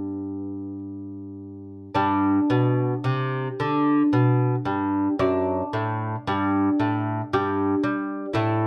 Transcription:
0.00 1.88 G2 soft
0.00 1.89 G3 soft
0.00 0.79 B3 medium
1.95 2.38 G2 medium
1.95 5.13 D4 medium
2.50 2.93 B2 medium
3.04 3.47 C3 medium
3.60 4.02 D3 medium
4.13 4.54 B2 medium
4.65 5.07 G2 medium
5.19 5.61 F#2 medium
5.19 7.27 D4 soft
5.73 6.15 A2 medium
6.27 6.68 G2 medium
6.80 7.21 A2 medium
7.33 7.74 G2 medium
7.33 8.32 G4 soft
7.83 8.25 G3 medium
8.33 8.67 A2 medium
8.33 8.67 E4 medium

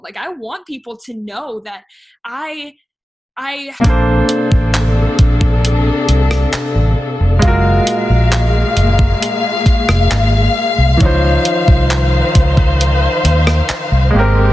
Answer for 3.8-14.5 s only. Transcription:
3.81 4.20 A#1 loud
3.81 7.39 C3 medium
3.81 7.37 A#3 medium
3.81 7.38 D4 medium
3.81 7.39 D4 medium
3.81 7.39 A4 medium
3.81 kick loud
3.81 closed hi-hat medium
3.87 7.40 A4 medium
3.87 7.41 C5 medium
4.29 closed hi-hat medium
4.52 5.05 A1 medium
4.52 kick loud
4.74 clap loud
4.74 closed hi-hat medium
5.19 5.90 A#1 medium
5.19 kick loud
5.19 closed hi-hat medium
5.41 kick medium
5.65 closed hi-hat medium
6.08 6.44 C2 loud
6.08 closed hi-hat medium
6.31 cross-stick medium
6.53 muted fingered electric bass stroke soft
6.53 clap loud
6.53 closed hi-hat medium
6.75 6.93 A1 medium
7.20 7.38 F1 medium
7.39 7.78 F#1 loud
7.39 10.97 A#2 medium
7.39 10.95 G#3 medium
7.39 10.97 G#3 medium
7.39 10.96 F4 medium
7.39 14.10 F5 medium
7.39 kick loud
7.39 closed hi-hat medium
7.45 10.98 F#4 medium
7.45 10.99 A#4 medium
7.87 closed hi-hat medium
8.10 8.63 A#1 medium
8.32 clap loud
8.32 closed hi-hat medium
8.77 9.12 F#1 medium
8.77 closed hi-hat medium
8.99 kick medium
9.22 closed hi-hat medium
9.66 muted fingered electric bass stroke soft
9.66 kick medium
9.66 closed hi-hat medium
9.89 10.06 F1 medium
9.89 cross-stick medium
10.11 10.46 G#1 medium
10.11 clap loud
10.11 closed hi-hat medium
10.78 10.96 C2 medium
10.97 11.36 C#2 loud
10.97 14.11 D#3 medium
10.97 11.05 E3 medium
10.97 14.10 C#4 medium
10.97 14.11 C5 medium
10.97 kick loud
10.97 closed hi-hat medium
11.03 14.12 F3 medium
11.03 14.11 D#4 medium
11.03 14.13 C5 medium
11.45 closed hi-hat medium
11.68 12.21 C2 medium
11.68 kick loud
11.91 clap loud
11.91 closed hi-hat medium
12.35 13.06 C#2 medium
12.35 kick loud
12.35 closed hi-hat medium
12.57 kick medium
12.81 closed hi-hat medium
13.24 13.60 D#2 medium
13.24 closed hi-hat medium
13.47 cross-stick medium
13.69 muted fingered electric bass stroke soft
13.69 clap loud
13.69 closed hi-hat medium
13.92 14.09 C2 medium
14.10 14.52 G#1 loud
14.10 14.52 C3 medium
14.10 14.52 G#3 medium
14.10 14.20 A#3 medium
14.10 14.52 A#3 medium
14.10 14.52 G4 medium
14.16 14.52 C4 medium
14.16 14.52 G4 medium
14.16 14.52 A#4 medium

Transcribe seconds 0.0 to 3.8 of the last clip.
Like I want people to know that I I